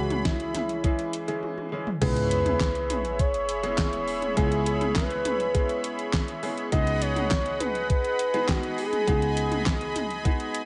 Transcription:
Already playing: picked electric bass C#2, grand piano E3 G#3 C#4 E4 G#4, analog synth lead F#4, analog synth pad G#4 C#5 E5 B5
0.10 closed hi-hat, mid tom
0.25 analog synth lead E4, kick, snare, closed hi-hat
0.40 closed hi-hat
0.55 snare, closed hi-hat, mid tom
0.69 closed hi-hat
0.84 grand piano E3 G#3 C#4 E4 G#4, kick, closed hi-hat
0.99 closed hi-hat
1.13 closed hi-hat
1.28 grand piano E3 G#3 C#4 E4 G#4, closed hi-hat
1.43 high tom
1.58 high tom
1.72 grand piano E3 G#3 C#4 E4 G#4
1.87 mid tom
2.01 picked electric bass C#2, grand piano G#3 B3 C#4 E4 G#4, analog synth pad G#4 C#5 E5 B5, analog synth lead B4, kick, closed hi-hat, crash, sub drop
2.16 closed hi-hat
2.31 closed hi-hat
2.46 closed hi-hat, mid tom
2.60 kick, snare, clap, closed hi-hat
2.75 closed hi-hat
2.90 closed hi-hat, mid tom
3.05 closed hi-hat
3.19 analog synth lead C#5, kick, closed hi-hat
3.34 closed hi-hat
3.49 closed hi-hat
3.63 grand piano G#3 B3 C#4 E4 G#4, closed hi-hat
3.78 kick, snare, clap, closed hi-hat
3.93 closed hi-hat
4.08 open hi-hat
4.22 closed hi-hat, mid tom
4.37 picked electric bass C#2, grand piano G#3 B3 C#4 E4 G#4, analog synth lead G#4, kick, closed hi-hat
4.52 closed hi-hat
4.66 analog synth lead G#4, closed hi-hat
4.81 closed hi-hat, mid tom
4.96 analog synth lead B4, kick, snare, clap, closed hi-hat
5.10 closed hi-hat
5.25 closed hi-hat, mid tom
5.40 closed hi-hat
5.54 grand piano G#3 B3 C#4 E4 G#4, kick, closed hi-hat
5.69 closed hi-hat
5.84 closed hi-hat
5.99 closed hi-hat
6.13 kick, snare, clap, closed hi-hat
6.28 closed hi-hat
6.43 grand piano G#3 B3 C#4 E4 G#4, open hi-hat
6.58 closed hi-hat
6.72 picked electric bass C#2, grand piano G#3 B3 D#4 F#4 G#4, analog synth pad G#4 D#5 F#5 B5, analog synth lead D#5, kick, closed hi-hat
6.87 closed hi-hat
7.01 analog synth lead C#5, closed hi-hat
7.16 closed hi-hat, mid tom
7.31 kick, snare, clap, closed hi-hat
7.46 closed hi-hat
7.60 analog synth lead B4, closed hi-hat, mid tom
7.75 closed hi-hat
7.90 analog synth lead B4, kick, closed hi-hat
8.04 closed hi-hat
8.19 closed hi-hat
8.34 grand piano G#3 B3 D#4 F#4 G#4, closed hi-hat
8.49 analog synth lead F#4, kick, snare, clap, closed hi-hat
8.63 closed hi-hat
8.78 analog synth lead G#4, open hi-hat
8.93 closed hi-hat, mid tom
9.07 picked electric bass C#2, grand piano G#3 B3 D#4 F#4 G#4, analog synth pad G#5, kick, closed hi-hat
9.22 closed hi-hat
9.37 closed hi-hat
9.52 closed hi-hat, mid tom
9.66 kick, snare, clap, closed hi-hat
9.81 closed hi-hat
9.96 closed hi-hat, mid tom
10.10 closed hi-hat
10.25 grand piano G#3 B3 D#4 F#4 G#4, kick, closed hi-hat
10.40 closed hi-hat
10.54 closed hi-hat

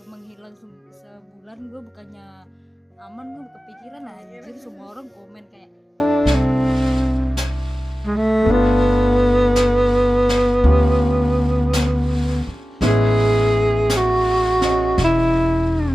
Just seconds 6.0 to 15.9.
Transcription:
Already playing: upright bass F2, grand piano A3 C4 D4 E4 G4 A4, tenor saxophone D4
6.26 upright bass C2, brush sweep, snare
6.35 tenor saxophone C4
7.37 brush sweep, snare, hi-hat pedal
8.06 tenor saxophone G#3
8.16 tenor saxophone A3
8.42 upright bass G1, grand piano A3 B3, brush sweep
8.49 tenor saxophone B3, grand piano D4
8.53 grand piano F4
9.56 brush sweep, snare, hi-hat pedal
10.29 snare
10.64 upright bass D2, grand piano C#4 F4 G4, brush sweep
11.73 brush sweep, snare, hi-hat pedal
12.47 muted upright bass stroke
12.81 upright bass A1, grand piano G#3 B3 C#4 E4, brush sweep, snare
12.87 tenor saxophone G#4
13.90 brush sweep, snare, hi-hat pedal
13.97 tenor saxophone F#4
14.61 grand piano C#4 D#5, snare
14.98 upright bass E1, brush sweep, snare
15.04 tenor saxophone E4

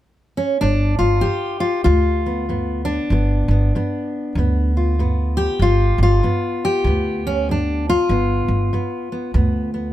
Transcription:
0.37 steel-string acoustic guitar C#4
0.61 upright bass G1, steel-string acoustic guitar G2 D4
0.99 upright bass G1, steel-string acoustic guitar F4
1.21 steel-string acoustic guitar G4
1.25 steel-string acoustic guitar G2
1.60 steel-string acoustic guitar F4
1.84 upright bass D2, steel-string acoustic guitar G2 F4
2.26 steel-string acoustic guitar B3
2.49 steel-string acoustic guitar G2 B3
2.85 steel-string acoustic guitar D4
3.10 upright bass G1, steel-string acoustic guitar G2 B3
3.48 upright bass G1, steel-string acoustic guitar B3
3.75 steel-string acoustic guitar G2 B3
4.35 upright bass D2, steel-string acoustic guitar G2 B3
4.77 steel-string acoustic guitar F4
4.99 steel-string acoustic guitar G2 B3
5.37 steel-string acoustic guitar G4
5.59 upright bass G1, steel-string acoustic guitar G2 F4
5.98 upright bass G1
6.03 steel-string acoustic guitar F4
6.23 steel-string acoustic guitar G2 B3
6.65 steel-string acoustic guitar G4
6.84 upright bass D2, steel-string acoustic guitar G2 B3
7.27 steel-string acoustic guitar C#4
7.49 steel-string acoustic guitar G2 D4
7.89 steel-string acoustic guitar F4
8.09 upright bass G1, steel-string acoustic guitar G2 B3
8.48 upright bass G1
8.73 steel-string acoustic guitar G2 B3
9.12 steel-string acoustic guitar B3
9.34 upright bass D2, steel-string acoustic guitar G2 B3
9.74 steel-string acoustic guitar B3

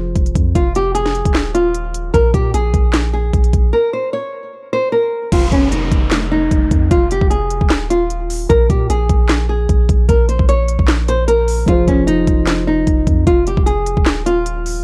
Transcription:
Already playing: 808-style bass F1, felt piano F3 F4 G#4 C5
0.16 808-style bass F1, kick, closed hi-hat
0.26 closed hi-hat
0.35 808-style bass F2, kick, closed hi-hat
0.55 808-style bass F1, nylon-string guitar F4, kick, closed hi-hat
0.75 nylon-string guitar G4, closed hi-hat
0.95 nylon-string guitar G#4, closed hi-hat
1.06 snare
1.15 closed hi-hat
1.25 808-style bass D#1, kick, closed hi-hat
1.34 snare, clap
1.55 nylon-string guitar F4, closed hi-hat
1.74 closed hi-hat
1.94 closed hi-hat
2.14 808-style bass A#1, nylon-string guitar A#4, kick, closed hi-hat
2.34 808-style bass A#2, nylon-string guitar G4, kick, closed hi-hat
2.54 808-style bass A#1, nylon-string guitar G#4, closed hi-hat
2.74 808-style bass A#1, kick, closed hi-hat
2.93 snare, clap, closed hi-hat
3.13 nylon-string guitar G#4
3.33 808-style bass A#1, kick, closed hi-hat
3.44 closed hi-hat
3.53 808-style bass A#1, kick, closed hi-hat
3.73 nylon-string guitar A#4
3.93 nylon-string guitar C5
4.13 nylon-string guitar C#5
4.73 nylon-string guitar C5
4.92 nylon-string guitar A#4
5.32 808-style bass F1, nylon-string guitar F4, kick, closed hi-hat, crash, downlifter
5.52 808-style bass F1, nylon-string guitar C#4, kick, closed hi-hat
5.71 808-style bass F1, nylon-string guitar D#4, closed hi-hat
5.92 808-style bass F1, kick, closed hi-hat
6.11 snare, clap, closed hi-hat
6.32 nylon-string guitar D#4
6.51 808-style bass F1, kick, closed hi-hat
6.71 808-style bass F2, kick, closed hi-hat
6.91 808-style bass F1, nylon-string guitar F4, kick, closed hi-hat
7.11 nylon-string guitar G4, closed hi-hat
7.21 808-style bass F1, kick
7.30 nylon-string guitar G#4, closed hi-hat
7.50 closed hi-hat
7.61 808-style bass D#1, kick
7.70 snare, clap
7.90 nylon-string guitar F4, closed hi-hat
8.10 closed hi-hat
8.30 open hi-hat
8.49 808-style bass A#1, nylon-string guitar A#4, kick, closed hi-hat
8.70 808-style bass A#2, nylon-string guitar G4, kick, closed hi-hat
8.90 808-style bass A#1, nylon-string guitar G#4, closed hi-hat
9.09 808-style bass A#1, kick, closed hi-hat
9.29 snare, clap, closed hi-hat
9.49 nylon-string guitar G#4
9.69 808-style bass A#1, kick, closed hi-hat
9.89 808-style bass A#1, kick, closed hi-hat
10.09 808-style bass A#1, nylon-string guitar A#4, kick, closed hi-hat
10.29 nylon-string guitar C5, closed hi-hat
10.39 808-style bass A#1, kick
10.49 nylon-string guitar C#5, closed hi-hat
10.68 closed hi-hat
10.79 808-style bass A#1, kick
10.88 snare, clap
11.08 nylon-string guitar C5, closed hi-hat
11.28 nylon-string guitar A#4, closed hi-hat
11.48 open hi-hat
11.66 808-style bass F1, felt piano F3 F4 G#4 C5, nylon-string guitar F4, kick, closed hi-hat
11.88 808-style bass F1, nylon-string guitar C#4, kick, closed hi-hat
12.07 808-style bass F1, nylon-string guitar D#4, closed hi-hat
12.27 808-style bass F1, kick, closed hi-hat
12.47 snare, clap, closed hi-hat
12.67 nylon-string guitar D#4
12.87 808-style bass F1, kick, closed hi-hat
13.07 808-style bass F2, kick, closed hi-hat
13.27 808-style bass F1, nylon-string guitar F4, kick, closed hi-hat
13.47 nylon-string guitar G4, closed hi-hat
13.57 808-style bass F1, kick
13.66 nylon-string guitar G#4, closed hi-hat
13.86 closed hi-hat
13.97 808-style bass D#1, kick
14.06 snare, clap
14.26 nylon-string guitar F4, closed hi-hat
14.46 closed hi-hat
14.66 open hi-hat

